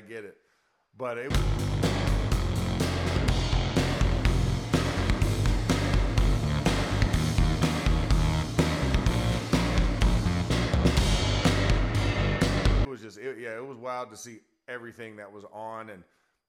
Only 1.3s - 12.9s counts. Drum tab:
CC |----------------|x---------------|----------------|----------------|
HH |x-x-x-x-x-x-x---|----o---o---o---|o---o---o---o---|o---o---o---o---|
SD |----o-------o-o-|----o-------o---|--o-o-------o---|----o-------o---|
T2 |----------------|----------------|----------------|----------------|
FT |---------------o|----------------|----------------|----------------|
BD |o-----o-o-------|o-o---o-o------o|o-o---o-o------o|o-o---o-o------o|

CC |----------------|x---x---x---x---|
HH |o---o---o-------|----------------|
SD |--o-o-------o--o|----o-------o---|
T2 |--------------o-|----------------|
FT |----------------|----------------|
BD |o-----o-o-------|o-----o-------o-|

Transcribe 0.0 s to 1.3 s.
get it, But it